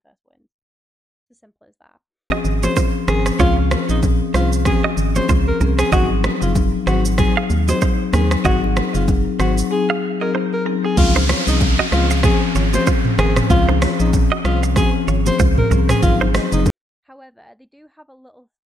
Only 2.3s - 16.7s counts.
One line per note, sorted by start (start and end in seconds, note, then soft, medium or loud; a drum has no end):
2.30 2.58 F3 medium
2.30 2.59 C4 medium
2.30 2.59 C#4 medium
2.30 2.40 F#4 medium
2.30 2.59 G#4 loud
2.30 2.40 D#5 medium
2.45 2.68 G#1 medium
2.45 shaker soft
2.63 2.75 F3 medium
2.63 2.76 C4 medium
2.63 2.76 C#4 medium
2.63 2.72 F4 medium
2.63 2.76 G#4 medium
2.63 2.75 C5 medium
2.63 2.71 C#5 medium
2.63 low bongo medium
2.63 shaker medium
2.76 2.88 F4 medium
2.76 2.88 C5 medium
2.76 kick loud
2.76 high bongo medium
2.76 shaker medium
3.08 3.31 G#1 medium
3.08 3.25 F3 medium
3.08 3.25 C4 medium
3.08 3.25 C#4 medium
3.08 3.20 C#4 medium
3.08 3.25 G#4 medium
3.08 3.24 G#4 medium
3.08 3.19 A#4 medium
3.08 cross-stick medium
3.08 high bongo soft
3.08 low conga medium
3.08 shaker soft
3.26 3.35 C4 medium
3.26 3.34 G#4 medium
3.26 cross-stick medium
3.26 shaker medium
3.39 3.76 C#2 loud
3.39 3.85 F3 medium
3.39 3.85 C4 medium
3.39 3.85 C#4 medium
3.39 3.56 F4 loud
3.39 3.51 F4 medium
3.39 3.85 G#4 loud
3.39 3.51 C#5 medium
3.39 kick loud
3.39 low conga medium
3.39 shaker medium
3.71 3.83 C#4 medium
3.71 3.82 A#4 medium
3.71 cross-stick loud
3.71 low bongo medium
3.71 shaker soft
3.89 4.22 A#1 medium
3.89 4.02 F3 medium
3.89 4.02 C4 medium
3.89 4.02 C#4 medium
3.89 4.01 D#4 medium
3.89 4.02 G#4 medium
3.89 shaker medium
4.03 kick medium
4.03 high bongo medium
4.03 shaker medium
4.34 4.71 C2 medium
4.34 4.51 F3 medium
4.34 4.51 C4 medium
4.34 4.52 C#4 medium
4.34 4.46 D#4 medium
4.34 4.50 F4 medium
4.34 4.52 G#4 medium
4.34 4.45 C5 medium
4.34 cross-stick medium
4.34 shaker soft
4.53 shaker medium
4.65 5.11 F3 medium
4.65 5.11 C4 medium
4.65 5.11 C#4 medium
4.65 5.11 G#4 loud
4.65 4.82 G#4 medium
4.65 kick loud
4.65 cross-stick medium
4.65 low bongo medium
4.65 low conga medium
4.65 shaker medium
4.84 4.93 F#4 medium
4.84 4.92 D#5 medium
4.97 5.20 G#1 medium
4.97 shaker soft
5.15 5.28 F3 medium
5.15 5.28 C4 medium
5.15 5.28 C#4 medium
5.15 5.24 F4 medium
5.15 5.28 G#4 medium
5.15 5.27 C5 medium
5.15 5.24 C#5 medium
5.15 low bongo medium
5.15 shaker medium
5.29 5.52 C#2 loud
5.29 5.41 F4 medium
5.29 5.40 C5 medium
5.29 kick medium
5.29 high bongo medium
5.29 shaker medium
5.48 5.59 A#4 medium
5.60 5.84 C2 medium
5.60 5.78 F3 medium
5.60 5.78 C4 medium
5.60 5.78 C#4 medium
5.60 5.72 C#4 medium
5.60 5.78 G#4 medium
5.60 5.72 A#4 medium
5.60 high bongo soft
5.60 low conga medium
5.60 shaker soft
5.79 5.88 C4 medium
5.79 5.87 G#4 medium
5.79 5.90 G#4 medium
5.79 cross-stick loud
5.79 shaker medium
5.92 6.29 G#1 loud
5.92 6.38 F#3 medium
5.92 6.38 C4 medium
5.92 6.38 D#4 medium
5.92 6.08 F#4 loud
5.92 6.04 F#4 medium
5.92 6.38 G#4 loud
5.92 6.03 D#5 medium
5.92 kick loud
5.92 low conga medium
5.92 shaker medium
6.24 6.35 C#4 medium
6.24 6.35 A#4 medium
6.24 cross-stick loud
6.24 low bongo medium
6.24 shaker soft
6.42 6.75 F#1 medium
6.42 6.54 F#3 medium
6.42 6.55 C4 medium
6.42 6.55 D#4 medium
6.42 6.54 F4 medium
6.42 6.55 G#4 medium
6.42 shaker medium
6.55 kick medium
6.55 high bongo medium
6.55 shaker medium
6.87 7.23 G#1 loud
6.87 7.04 F#3 medium
6.87 7.04 C4 medium
6.87 7.04 D#4 medium
6.87 6.99 D#4 medium
6.87 7.03 F#4 medium
6.87 7.04 G#4 medium
6.87 6.98 C5 medium
6.87 cross-stick medium
6.87 shaker soft
7.05 shaker medium
7.18 7.64 F#3 medium
7.18 7.64 C4 medium
7.18 7.64 D#4 medium
7.18 7.64 G#4 loud
7.18 7.34 G#4 medium
7.18 kick loud
7.18 cross-stick medium
7.18 low bongo medium
7.18 low conga medium
7.18 shaker medium
7.37 7.46 G#4 medium
7.37 7.45 F5 medium
7.50 7.73 D#2 medium
7.50 shaker soft
7.68 7.81 F#3 medium
7.68 7.81 C4 medium
7.68 7.81 D#4 medium
7.68 7.77 F#4 medium
7.68 7.81 G#4 medium
7.68 7.80 C5 medium
7.68 7.77 D#5 medium
7.68 low bongo medium
7.68 shaker medium
7.81 7.93 D#4 medium
7.81 7.93 C5 medium
7.81 kick loud
7.81 high bongo medium
7.81 shaker medium
8.13 8.36 D#2 loud
8.13 8.30 F#3 medium
8.13 8.30 C4 medium
8.13 8.25 C#4 medium
8.13 8.31 D#4 medium
8.13 8.31 G#4 medium
8.13 8.29 G#4 medium
8.13 8.24 A#4 medium
8.13 cross-stick medium
8.13 high bongo soft
8.13 low conga medium
8.13 shaker medium
8.31 8.40 C4 medium
8.31 8.40 G#4 medium
8.31 cross-stick loud
8.31 shaker medium
8.45 8.81 G#1 loud
8.45 8.90 F#3 medium
8.45 8.90 C4 medium
8.45 8.90 D#4 medium
8.45 8.61 F#4 loud
8.45 8.57 F#4 medium
8.45 8.90 G#4 loud
8.45 8.56 D#5 medium
8.45 kick loud
8.45 low conga medium
8.45 shaker medium
8.64 high bongo medium
8.77 8.88 C#4 medium
8.77 8.88 A#4 medium
8.77 cross-stick loud
8.77 low bongo medium
8.77 shaker soft
8.94 9.27 F#1 medium
8.94 9.07 F#3 medium
8.94 9.07 C4 medium
8.94 9.07 D#4 medium
8.94 9.06 F4 medium
8.94 9.07 G#4 medium
8.94 shaker medium
9.08 kick medium
9.08 high bongo medium
9.08 shaker medium
9.39 9.63 G#1 medium
9.39 9.57 F#3 medium
9.39 9.57 C4 medium
9.39 9.57 D#4 medium
9.39 9.51 D#4 medium
9.39 9.55 F#4 medium
9.39 9.57 G#4 medium
9.39 9.51 C5 medium
9.39 cross-stick medium
9.39 shaker soft
9.58 shaker medium
9.71 10.16 F#3 medium
9.71 10.17 C4 medium
9.71 10.17 D#4 medium
9.71 10.17 G#4 loud
9.71 9.87 G#4 medium
9.90 9.98 G#4 medium
9.90 9.98 F5 medium
10.21 10.33 F#3 medium
10.21 10.33 C4 medium
10.21 10.34 D#4 medium
10.21 10.30 F#4 medium
10.21 10.34 G#4 medium
10.21 10.33 A#4 medium
10.21 10.29 D#5 medium
10.35 10.46 D#4 medium
10.35 10.45 C5 medium
10.53 10.64 A#4 medium
10.66 10.83 F#3 medium
10.66 10.83 C4 medium
10.66 10.78 C#4 medium
10.66 10.83 D#4 medium
10.66 10.83 G#4 medium
10.66 10.77 A#4 medium
10.84 10.93 C4 medium
10.84 10.92 G#4 medium
10.84 10.96 G#4 medium
10.97 11.34 C#2 loud
10.97 11.43 F3 medium
10.97 11.43 C4 medium
10.97 11.43 C#4 medium
10.97 11.13 F4 loud
10.97 11.43 G#4 loud
10.97 kick loud
10.97 crash loud
10.97 downlifter medium
10.97 low conga medium
10.97 shaker medium
11.16 11.24 D#4 medium
11.16 11.24 C5 medium
11.16 high bongo medium
11.29 11.41 F4 medium
11.29 11.40 C#5 medium
11.29 cross-stick loud
11.29 open hi-hat soft
11.29 low bongo medium
11.29 shaker soft
11.47 11.80 C2 medium
11.47 11.60 F3 medium
11.47 11.60 C4 medium
11.47 11.60 C#4 medium
11.47 11.59 D#4 medium
11.47 11.60 G#4 medium
11.47 shaker medium
11.61 kick medium
11.61 high bongo medium
11.61 shaker medium
11.79 11.88 F#4 medium
11.79 11.87 D#5 medium
11.92 12.29 C#2 medium
11.92 12.09 F3 medium
11.92 12.09 C4 medium
11.92 12.09 C#4 medium
11.92 12.08 F4 medium
11.92 12.10 G#4 medium
11.92 cross-stick medium
11.92 shaker soft
12.10 12.19 G#4 medium
12.10 12.19 F5 medium
12.10 shaker medium
12.23 12.69 F3 medium
12.23 12.69 C4 medium
12.23 12.69 C#4 medium
12.23 12.69 G#4 loud
12.23 12.40 G#4 medium
12.23 kick loud
12.23 cross-stick medium
12.23 low bongo medium
12.23 low conga medium
12.23 shaker medium
12.55 12.78 G#1 medium
12.55 12.67 F4 medium
12.55 12.67 C#5 medium
12.55 shaker medium
12.73 12.86 F3 medium
12.73 12.86 C4 medium
12.73 12.86 C#4 medium
12.73 12.86 G#4 medium
12.73 12.85 C5 medium
12.73 low bongo medium
12.73 shaker medium
12.87 12.99 F4 medium
12.87 12.98 C5 medium
12.87 kick loud
12.87 high bongo medium
12.87 shaker medium
13.05 mid tom medium
13.18 13.42 G#1 loud
13.18 13.36 F3 medium
13.18 13.36 C4 medium
13.18 13.36 C#4 medium
13.18 13.30 C#4 medium
13.18 13.36 G#4 medium
13.18 13.34 G#4 medium
13.18 13.30 A#4 medium
13.18 cross-stick loud
13.18 high bongo soft
13.18 low conga medium
13.18 shaker medium
13.36 13.45 C4 medium
13.36 13.45 G#4 medium
13.36 cross-stick loud
13.36 mid tom loud
13.36 shaker medium
13.50 13.86 C#2 loud
13.50 13.95 F3 loud
13.50 13.95 C4 medium
13.50 13.96 C#4 medium
13.50 13.66 F4 loud
13.50 13.96 G#4 loud
13.50 kick loud
13.50 low conga medium
13.50 shaker medium
13.69 13.77 D#4 medium
13.69 13.76 C5 medium
13.69 high bongo medium
13.82 13.93 F4 medium
13.82 13.93 C#5 medium
13.82 cross-stick loud
13.82 open hi-hat soft
13.82 low bongo medium
13.82 shaker soft
14.00 14.33 A#1 medium
14.00 14.12 F3 medium
14.00 14.12 C4 medium
14.00 14.12 C#4 medium
14.00 14.11 D#4 medium
14.00 14.13 G#4 medium
14.00 shaker medium
14.13 kick loud
14.13 high bongo medium
14.13 shaker medium
14.32 14.40 F#4 medium
14.32 14.40 D#5 medium
14.44 14.81 C2 medium
14.44 14.62 F3 medium
14.44 14.62 C4 medium
14.44 14.62 C#4 medium
14.44 14.61 F4 medium
14.44 14.62 G#4 medium
14.44 cross-stick medium
14.44 shaker soft
14.63 14.72 G#4 medium
14.63 14.71 F5 medium
14.63 shaker medium
14.76 15.22 F3 medium
14.76 15.22 C4 medium
14.76 15.22 C#4 medium
14.76 15.22 G#4 loud
14.76 14.92 G#4 medium
14.76 kick loud
14.76 cross-stick medium
14.76 low bongo medium
14.76 low conga medium
14.76 shaker medium
15.08 15.31 G#1 medium
15.08 15.20 F4 medium
15.08 15.19 C#5 medium
15.08 shaker soft
15.26 15.39 F3 medium
15.26 15.39 C4 medium
15.26 15.39 C#4 medium
15.26 15.39 G#4 medium
15.26 15.38 C5 medium
15.26 low bongo medium
15.26 shaker medium
15.39 15.63 C#2 medium
15.39 15.51 F4 medium
15.39 15.51 C5 medium
15.39 kick loud
15.39 high bongo medium
15.39 shaker medium
15.58 15.69 A#4 medium
15.58 mid tom medium
15.71 15.94 C2 medium
15.71 15.88 F3 medium
15.71 15.88 C4 medium
15.71 15.88 C#4 medium
15.71 15.83 C#4 medium
15.71 15.88 G#4 medium
15.71 15.82 A#4 medium
15.71 high bongo soft
15.71 low conga medium
15.71 shaker medium
15.89 15.98 C4 medium
15.89 15.98 G#4 medium
15.89 16.01 G#4 medium
15.89 cross-stick medium
15.89 mid tom loud
15.89 shaker medium
16.02 16.39 G#1 loud
16.02 16.48 F#3 medium
16.02 16.48 C4 medium
16.02 16.48 D#4 medium
16.02 16.18 F4 loud
16.02 16.48 G#4 loud
16.02 kick loud
16.02 low conga medium
16.02 shaker medium
16.21 16.30 D#4 medium
16.21 16.29 C5 medium
16.21 high bongo medium
16.34 16.46 F#4 medium
16.34 16.45 D#5 medium
16.34 cross-stick loud
16.34 open hi-hat soft
16.34 low bongo medium
16.34 shaker soft
16.52 16.70 F#1 loud
16.52 16.65 F#3 medium
16.52 16.65 C4 medium
16.52 16.65 D#4 medium
16.52 16.64 D#4 medium
16.52 16.65 G#4 medium
16.52 shaker medium
16.66 kick medium
16.66 high bongo medium
16.66 shaker medium